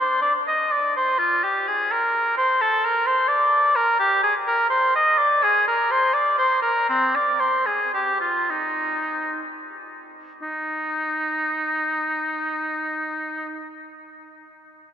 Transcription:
0.00 C5
0.22 D5
0.48 D#5
0.72 D5
0.96 C5
1.19 F4
1.44 G4
1.68 G#4
1.92 A#4
2.37 C5
2.61 A4
2.85 A#4
3.06 C5
3.28 D5
3.76 A#4
3.99 G4
4.24 G#4
4.47 A#4
4.70 C5
4.96 D#5
5.18 D5
5.44 G#4
5.68 A#4
5.91 C5
6.14 D5
6.38 C5
6.62 A#4
6.89 C4
7.16 D5
7.40 C5
7.66 G#4
7.94 G4
8.20 F4
8.50 D#4
10.42 D#4

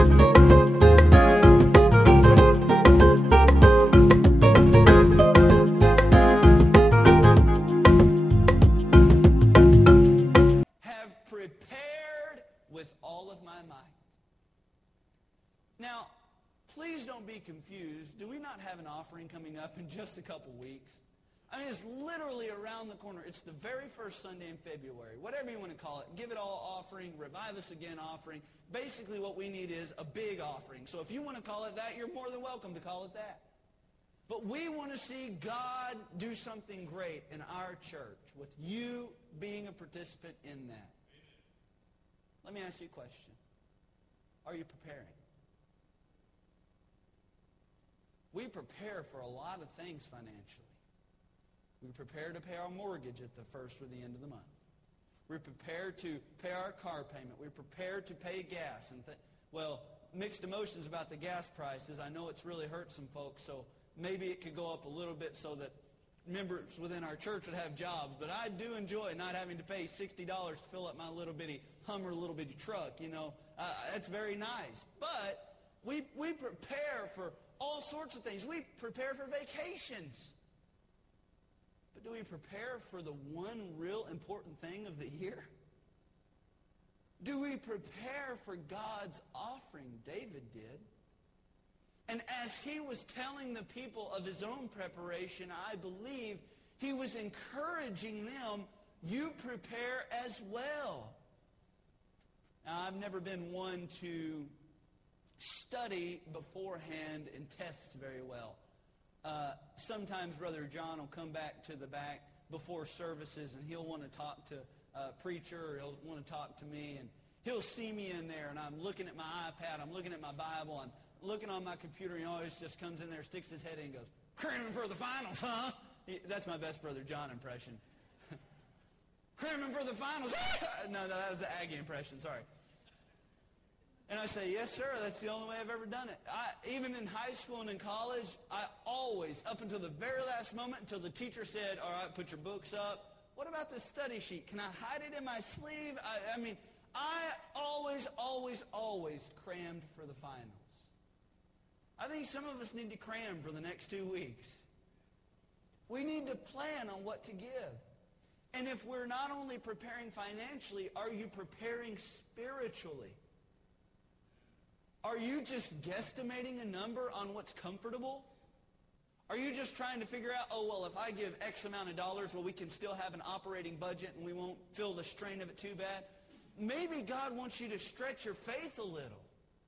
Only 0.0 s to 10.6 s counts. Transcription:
Already playing: C#2 C#3 F3 G#3 C4 F4 C5
0.04 shaker
0.18 A#4 C#5, shaker
0.35 C#2 C#3 G#3 C4 F4 C5, kick, cross-stick, shaker
0.49 G#4 C5, high bongo, low conga, shaker
0.67 shaker
0.80 D#2 C4 F4 G#4 C5, mid tom, shaker
0.98 cross-stick, shaker
1.12 G#3 C#4 F4 G#4, kick, low conga, shaker
1.29 shaker
1.43 G#1 C#3 G#3 C4 F4, kick, shaker
1.60 low bongo, shaker
1.74 F4 G#4, kick, cross-stick, high bongo, shaker
1.91 A#3 A#4, mid tom, shaker
2.05 C2 C#3 G#3 C4 F4 G4 A#4, low bongo, shaker
2.23 C4 G#4 C5, mid tom, shaker
2.37 C#4 G#4 C5, kick, low conga, shaker
2.54 shaker
2.68 G4 A#4, low bongo, shaker
2.85 C#2 C#3 G#3 C4 F4, kick, cross-stick, low bongo, shaker
2.99 G#4 C5, high bongo, low conga, shaker
3.17 shaker
3.30 C#2 G4 A#4, shaker
3.48 cross-stick, shaker
3.62 G#4 C5, kick, low conga, shaker
3.79 shaker
3.93 G#1 C#3 G#3 C4 F4, kick, shaker
4.10 cross-stick, low bongo, shaker
4.24 kick, high bongo, shaker
4.41 A#4 C#5, mid tom, shaker
4.55 D#1 C#3 G#3 C4 F4, cross-stick, high bongo, low bongo, shaker
4.73 A#4 C#5, mid tom, shaker
4.86 F1 D#3 G#3 C4 F4 G#4 C5, kick, low conga, shaker
5.04 shaker
5.18 C5 D#5, shaker
5.35 F1 D#3 G#3 C4 F4 C5, kick, cross-stick, shaker
5.49 G#4 C5, high bongo, low conga, shaker
5.67 shaker
5.80 G#1 C4 F4 G#4 C5, mid tom, shaker
5.98 cross-stick, shaker
6.12 G#3 C4 F4 G#4, kick, low conga, shaker
6.29 shaker
6.43 C2 D#3 G#3 C4 F4, kick, shaker
6.60 low bongo, shaker
6.74 F4 G#4, kick, cross-stick, high bongo, shaker
6.91 A#3 A#4, mid tom, shaker
7.05 D#1 D#3 G#3 C4 F4 G4 A#4, low bongo, shaker
7.23 G#3 G#4 C5, mid tom, shaker
7.37 kick, low conga, shaker
7.54 shaker
7.68 shaker
7.85 F1 D#3 G#3 C4 F4, kick, cross-stick, shaker
7.99 high bongo, low conga, shaker
8.17 shaker
8.30 F1, mid tom, shaker
8.48 cross-stick, shaker
8.62 kick, low conga, shaker
8.79 shaker
8.93 C2 D#3 G#3 C4 F4, kick, shaker
9.10 low bongo, shaker
9.24 kick, high bongo, shaker
9.41 mid tom, shaker
9.55 C2 D#3 G#3 C4 F4, cross-stick, low bongo, shaker
9.73 mid tom, shaker
9.86 C#3 G#3 C4 F4, kick, shaker
10.04 shaker
10.18 shaker
10.35 C#3 G#3 C4 F4, kick, cross-stick, shaker
10.49 shaker

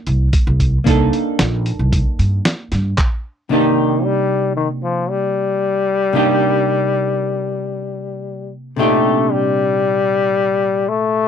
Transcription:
Already playing: A#3 D4 D#4 A4
0.07 C2, closed hi-hat
0.33 kick, closed hi-hat
0.47 C2
0.60 kick, closed hi-hat
0.84 C2 A#3 D4 D#4 A4, kick, closed hi-hat
1.13 closed hi-hat
1.39 A#1, snare, closed hi-hat
1.66 closed hi-hat
1.79 C2
1.92 kick, closed hi-hat
2.19 G2, closed hi-hat
2.45 snare, closed hi-hat
2.72 G2, snare, closed hi-hat
2.98 kick, clap
3.49 C3 D#3 A#3 D4 D#4 G4
4.04 G3
4.56 D#3
4.83 F3
5.10 G3
6.13 C3 A#3 D4 D#4 G4
8.76 A#2 C3 A3 D4 D#4 G4
9.32 G3
10.89 A3

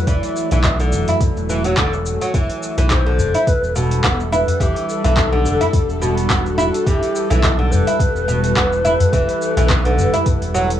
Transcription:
Already playing: E3 F#3 A3
0.07 E1 E3 D5, kick, open hi-hat, shaker
0.23 open hi-hat, shaker
0.36 shaker
0.51 B1 E3, open hi-hat, shaker
0.64 kick, clap, open hi-hat, shaker
0.80 D3, open hi-hat, shaker
0.92 E1, shaker
1.08 E4, open hi-hat, udu, shaker
1.20 kick, open hi-hat, udu, shaker
1.36 E1, shaker
1.49 E3, shaker
1.64 F#3, open hi-hat, shaker
1.77 E1 D3, kick, clap, open hi-hat, shaker
1.93 shaker
2.06 shaker
2.21 F#3, open hi-hat, shaker
2.34 E1 E3 G3 D4 A4, kick, open hi-hat, shaker
2.49 open hi-hat, shaker
2.63 shaker
2.78 B1 E3, open hi-hat, shaker
2.90 C5, kick, clap, open hi-hat, shaker
3.06 D3
3.18 E1, udu, shaker
3.34 E4, open hi-hat, shaker
3.47 B4, kick, open hi-hat, shaker
3.63 E1, shaker
3.75 B2 A4, shaker
3.91 open hi-hat, shaker
4.04 E1 B3, kick, clap, open hi-hat, shaker
4.20 shaker
4.32 E4 B4, shaker
4.47 open hi-hat, udu, shaker
4.60 E1 E3 G4, kick, open hi-hat, shaker
4.76 open hi-hat, shaker
4.89 A4, shaker
5.04 B1 E3, open hi-hat, shaker
5.17 kick, clap, open hi-hat, shaker
5.33 D3
5.45 E1, shaker
5.61 E4, open hi-hat, udu, shaker
5.73 kick, open hi-hat, udu, shaker
5.89 E1, shaker
6.02 B2, shaker
6.17 open hi-hat, shaker
6.30 E1 B3 F#4, kick, clap, open hi-hat, shaker
6.46 shaker
6.58 E4, shaker
6.74 open hi-hat, shaker
6.86 E1 E3 E4 G4, kick, open hi-hat, shaker
7.03 open hi-hat, shaker
7.15 shaker
7.30 B1 E3 A4, open hi-hat, shaker
7.43 kick, clap, open hi-hat, shaker
7.59 D3
7.71 E1 C5, udu, shaker
7.76 B4
7.87 E4, open hi-hat, shaker
8.00 kick, open hi-hat, shaker
8.15 E1, shaker
8.28 B2, shaker
8.44 open hi-hat, shaker
8.56 E1 B3, kick, clap, open hi-hat, shaker
8.73 shaker
8.85 E4, shaker
9.00 open hi-hat, udu, shaker
9.13 E1 E3, kick, open hi-hat, shaker
9.29 open hi-hat, shaker
9.42 shaker
9.57 B1 E3, open hi-hat, shaker
9.70 kick, clap, open hi-hat, shaker
9.85 D3, open hi-hat
9.97 E1, udu, shaker
10.14 E4, open hi-hat, udu, shaker
10.26 kick, open hi-hat, udu, shaker
10.42 E1, open hi-hat, shaker
10.55 F#3, shaker
10.70 open hi-hat, shaker

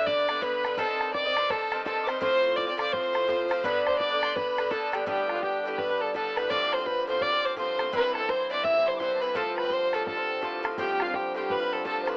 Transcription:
Already playing: G2 D3 B3 D4
0.06 D5 D6, bodhran
0.28 G2 D3 B3 D4, bodhran
0.41 G2 D3 B3 D4 B4 B5, bodhran
0.64 G2 D3 B3 D4, bodhran
0.78 G2 D#3 C4 D#4 A4 A5, bodhran
1.01 bodhran
1.13 D5 D6, bodhran
1.25 D#3 C4 D#4
1.36 G2 D#3 C4 D#4, bodhran
1.50 A4 A5, bodhran
1.72 G2 D#3 C4 D#4, bodhran
1.85 G2 D#3 C4 D#4 A4 A5, bodhran
2.03 C5 D6
2.07 G2 D#3 C4 D#4 C6, bodhran
2.21 A2 F3 C4 F4 C5 C6, bodhran
2.56 D5 D6, bodhran
2.67 F3 C4 F4 D5
2.77 A2 F3 C4 F4 D5, bodhran
2.81 D6
2.92 C5 C6, bodhran
3.13 A2 F3 C4 F4, bodhran
3.28 A2 F3 C4 F4, bodhran
3.49 A2 F3 C4 F4, bodhran
3.63 G2 D3 B3 D4 B4 B5, bodhran
3.86 C5 C6, bodhran
3.99 D5 D6, bodhran
4.10 D3 B3 D4
4.21 G2 D3 B3 D4 C6, bodhran
4.36 B4 B5, bodhran
4.57 G2 D3 B3 D4, bodhran
4.70 G2 D3 B3 D4 A4 A5, bodhran
4.92 G2 D3 B3 D4 G4 G5, bodhran
5.06 G2 A2 D3 G3 B3 D4 G4 G5, bodhran
5.29 F4, bodhran
5.35 G3 B3 D4
5.43 G4 G5, bodhran
5.65 A2 G3 B3 D4 G4
5.78 B4 B5, bodhran
5.89 G3 B3 D4
6.00 A4 A5
6.14 A2 G3 B3 D4 A4 A5, bodhran
6.36 A2 G3 B3 D4 B4 B5, bodhran
6.50 A2 F3 C4 F4 D5 D6, bodhran
6.73 C5 C6, bodhran
6.78 F3 C4 F4
6.86 B4 B5, bodhran
7.07 A2 F3 C4 F4 C5 C6
7.21 D5 D6, bodhran
7.32 F3 C4 F4
7.45 C5
7.56 A2 F3 C4 F4 C5 C6, bodhran
7.78 A2 F3 C4 F4, bodhran
7.93 G2 E3 C4 E4 B4 B5, bodhran
8.15 A4 A5, bodhran
8.20 E3 C4 E4
8.29 C5 C6, bodhran
8.50 G2 E3 C4 E4 D5 D6
8.64 E5 E6, bodhran
8.74 E3 C4 E4
8.86 C5 C6
8.96 G2 C6 D6
9.00 E3 C4 E4 C5, bodhran
9.15 A5
9.20 G2 E3 C4 E4 B4 B5
9.34 A2 F3 C4 F4 A4 A5, bodhran
9.56 B4 B5, bodhran
9.64 F3 C4 F4
9.70 C5 C6, bodhran
9.92 A2 F3 C4 F4 A4 A5, bodhran
10.06 A4 A5, bodhran
10.16 F3 C4 F4
10.42 A2 F3 C4 F4 A5, bodhran
10.63 A2 F3 C4 F4, bodhran
10.78 G2 A2 D3 F3 C4 F4 G4 G5, bodhran
11.00 F4 F5, bodhran
11.06 F3 C4 F4
11.14 G4 G5, bodhran
11.35 A2 F3 C4 F4 G4 G5
11.49 B4 B5, bodhran
11.60 F3 C4 F4
11.73 A4
11.84 A2 F3 C4 F4 A4 A5, bodhran
12.02 A2 C5
12.07 F3 C4 F4 B4, bodhran

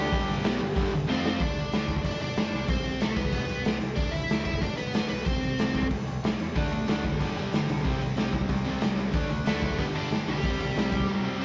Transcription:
Already playing: D2 D3 A3 D4 G4 G5
0.12 G1 G2 D3 G3, kick, open hi-hat
0.43 B1 B2 F#3 B3, snare, open hi-hat
0.60 G1 G2 D3
0.75 G1 G2 D3 G3, kick, open hi-hat
0.91 G1 G2 D3
1.07 F2 F3 C4 F4 C5, snare
1.26 snare
1.40 D2 D4 D5, kick, open hi-hat
1.56 open hi-hat
1.72 D2, snare, open hi-hat
1.88 D2, kick, open hi-hat
1.96 kick
2.04 G1 D4 D5, kick, open hi-hat
2.19 G1 D4 D5, open hi-hat
2.36 G1, snare, open hi-hat
2.52 C2, open hi-hat
2.68 C2 C4 C5, kick, open hi-hat
2.84 C2, open hi-hat
3.01 C2 A3 A4, snare, open hi-hat
3.16 C2 B3 B4, kick, open hi-hat
3.25 kick
3.32 C2, kick, open hi-hat
3.49 C2, open hi-hat
3.65 C2, snare, open hi-hat
3.81 C2, open hi-hat
3.96 D2 D4 D5, kick, open hi-hat
4.11 E4 E5, open hi-hat
4.30 D2, snare, open hi-hat
4.45 F#1 E4 E5, kick, open hi-hat
4.54 kick
4.61 G1 D4 D5, kick, open hi-hat
4.77 G1 B3 B4, open hi-hat
4.94 G1, snare, open hi-hat
5.09 B1 B3 B4, open hi-hat
5.26 C2 C4 C5, kick, open hi-hat
5.42 C2, open hi-hat
5.58 C2, snare, open hi-hat
5.75 C2, kick, open hi-hat
5.83 kick
5.91 C2, kick, open hi-hat
6.06 C2, open hi-hat
6.22 C2, snare, open hi-hat
6.39 E2, open hi-hat
6.56 D2 D3 A3 D4, kick, open hi-hat
6.72 D3 A3, open hi-hat
6.88 D2 D3 A3 D4, snare, open hi-hat
7.04 D2 D3 A3, kick, open hi-hat
7.12 kick
7.21 G1 G2 D3 G3, kick, open hi-hat
7.36 G1 G2 D3 G3, open hi-hat
7.53 G1 G2 D3, snare, open hi-hat
7.69 C2 G2 D3, open hi-hat
7.84 C2 C3 G3 C4, kick, open hi-hat
8.01 C2 C3 G3, open hi-hat
8.17 C2 C3 G3 C4, snare, open hi-hat
8.33 C2 C3 G3, kick, open hi-hat
8.41 kick
8.49 C2 C3 G3 C4, kick, open hi-hat
8.65 C2 C3 G3 C4, open hi-hat
8.81 C2 C3 G3, snare, open hi-hat
8.98 C2 C3 G3, open hi-hat
9.14 D2 D3 A3 D4, kick, open hi-hat
9.30 D3 A3, open hi-hat
9.46 D2 D3 A3 D4 A4, snare, open hi-hat
9.62 D2 D3 A3, kick, open hi-hat
9.70 kick
9.78 G1 G2 D3 G3 B3 B4, kick, open hi-hat
9.95 G1 G2 D3 G3 D4 D5, open hi-hat
10.11 G1 G2 D3, snare, open hi-hat
10.28 B1 G2 D3 G3 G4, open hi-hat
10.43 C2 C3 G3 C4, kick, open hi-hat
10.60 C2 C3 G3, open hi-hat
10.75 C2 C3 G3 C4, snare, open hi-hat
10.92 C2 C3 G3, kick, open hi-hat
11.00 kick
11.09 C3 G3 C4 F#4
11.24 C3 G3 C4
11.41 C3 G3 C4 C5

